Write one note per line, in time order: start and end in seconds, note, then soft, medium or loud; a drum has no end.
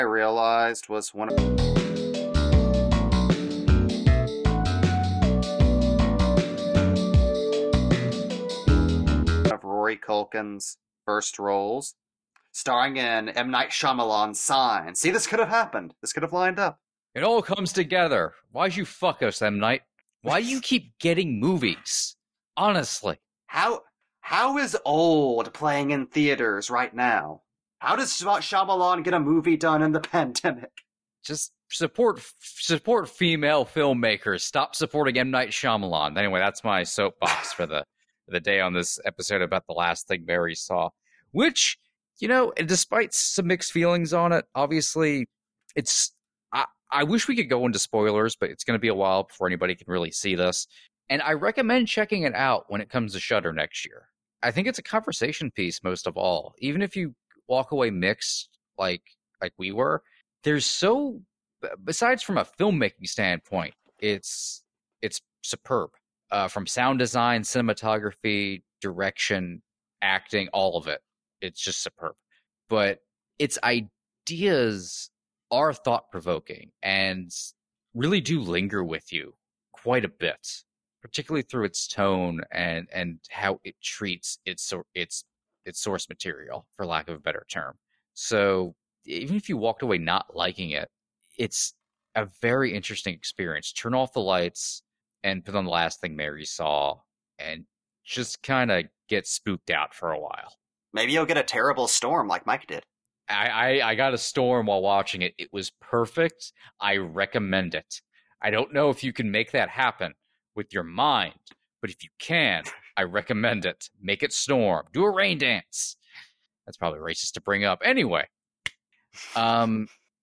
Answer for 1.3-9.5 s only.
1.30 2.55 E3 loud
1.30 2.54 G#3 medium
1.30 2.53 B3 medium
1.30 2.54 D4 medium
1.30 2.49 G#4 loud
1.30 2.54 B4 loud
1.37 1.55 B1 loud
1.37 2.14 B4 loud
1.37 closed hi-hat medium
1.58 1.73 E1 medium
1.58 closed hi-hat medium
1.58 tambourine medium
1.76 snare loud
1.76 closed hi-hat medium
1.76 tambourine soft
1.96 closed hi-hat medium
1.96 tambourine soft
2.14 3.64 D5 loud
2.14 closed hi-hat medium
2.34 2.50 D2 medium
2.34 closed hi-hat medium
2.34 tambourine medium
2.51 2.86 B1 loud
2.51 3.63 F#3 medium
2.51 3.64 A3 medium
2.51 3.64 B3 medium
2.51 3.64 D4 medium
2.51 3.65 A4 loud
2.51 kick loud
2.51 closed hi-hat medium
2.51 tambourine soft
2.74 closed hi-hat medium
2.74 tambourine soft
2.91 3.09 A1 medium
2.91 closed hi-hat medium
3.12 3.27 B1 medium
3.12 closed hi-hat medium
3.12 tambourine medium
3.30 snare loud
3.30 closed hi-hat medium
3.30 tambourine soft
3.50 closed hi-hat soft
3.50 tambourine soft
3.67 3.86 F#2 loud
3.67 5.55 F#3 medium
3.67 5.56 A3 medium
3.67 5.56 B3 medium
3.67 5.57 D4 medium
3.67 5.57 A4 loud
3.67 kick loud
3.67 closed hi-hat medium
3.89 closed hi-hat medium
3.89 tambourine medium
4.06 4.24 B2 medium
4.06 4.21 E5 loud
4.06 kick loud
4.06 closed hi-hat medium
4.06 tambourine soft
4.27 tambourine soft
4.45 4.63 A1 medium
4.45 5.24 F#5 loud
4.45 closed hi-hat medium
4.65 5.17 F#2 medium
4.65 closed hi-hat medium
4.65 tambourine medium
4.83 snare loud
4.83 closed hi-hat medium
4.83 tambourine soft
5.03 closed hi-hat medium
5.03 tambourine soft
5.22 5.39 B1 loud
5.22 8.31 D5 loud
5.22 closed hi-hat medium
5.43 closed hi-hat medium
5.43 tambourine medium
5.59 5.93 B1 loud
5.59 6.71 F#3 medium
5.59 6.71 A3 medium
5.59 6.72 B3 medium
5.59 6.72 D4 medium
5.59 6.72 B4 loud
5.59 kick loud
5.59 closed hi-hat medium
5.59 tambourine soft
5.81 closed hi-hat medium
5.81 tambourine soft
5.99 6.16 A1 medium
5.99 closed hi-hat medium
6.19 6.35 B1 medium
6.19 closed hi-hat medium
6.19 tambourine medium
6.37 snare loud
6.37 closed hi-hat medium
6.37 tambourine soft
6.58 closed hi-hat medium
6.58 tambourine soft
6.74 6.93 F#2 loud
6.74 8.27 F#3 loud
6.74 8.27 A3 medium
6.74 8.27 B3 medium
6.74 8.28 D4 medium
6.74 8.28 A4 loud
6.74 snare medium
6.74 closed hi-hat medium
6.96 closed hi-hat medium
6.96 tambourine medium
7.14 kick loud
7.14 closed hi-hat medium
7.14 tambourine soft
7.35 tambourine soft
7.52 closed hi-hat medium
7.73 7.88 B1 loud
7.73 closed hi-hat medium
7.73 tambourine medium
7.91 8.09 B2 loud
7.91 snare loud
7.91 closed hi-hat medium
7.91 tambourine soft
8.11 closed hi-hat medium
8.11 tambourine soft
8.30 9.07 B4 medium
8.30 closed hi-hat medium
8.49 closed hi-hat medium
8.49 tambourine medium
8.67 9.01 E2 loud
8.67 9.51 E3 loud
8.67 9.51 G#3 medium
8.67 9.51 B3 medium
8.67 9.51 D4 medium
8.67 9.51 G#4 loud
8.67 kick loud
8.67 closed hi-hat medium
8.67 tambourine medium
8.88 closed hi-hat medium
8.88 tambourine soft
9.06 9.24 D2 medium
9.06 closed hi-hat medium
9.27 9.42 E2 medium
9.27 closed hi-hat medium
9.27 tambourine medium
9.45 9.51 D5 loud
9.45 snare loud
9.45 closed hi-hat medium
9.45 tambourine medium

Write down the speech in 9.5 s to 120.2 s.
of Rory Culkin's first roles? Starring in M. Night Shyamalan's Sign. See, this could have happened. This could have lined up. It all comes together. Why'd you fuck us, M Night? Why do you keep getting movies? Honestly. How how is old playing in theaters right now? How does Sh- Shyamalan get a movie done in the pandemic? Just support support female filmmakers. Stop supporting M Night Shyamalan. Anyway, that's my soapbox for the the day on this episode about the last thing Barry saw. Which, you know, despite some mixed feelings on it, obviously it's I, I wish we could go into spoilers, but it's gonna be a while before anybody can really see this. And I recommend checking it out when it comes to Shudder next year. I think it's a conversation piece most of all. Even if you walk away mixed like like we were, there's so besides from a filmmaking standpoint, it's it's superb. Uh, from sound design, cinematography, direction, acting, all of it. It's just superb. But its ideas are thought provoking and really do linger with you quite a bit, particularly through its tone and and how it treats its its its source material, for lack of a better term. So even if you walked away not liking it, it's a very interesting experience. Turn off the lights and put on the last thing Mary saw, and just kind of get spooked out for a while. Maybe you'll get a terrible storm like Mike did. I, I, I got a storm while watching it. It was perfect. I recommend it. I don't know if you can make that happen with your mind, but if you can, I recommend it. Make it storm. Do a rain dance. That's probably racist to bring up. Anyway, um,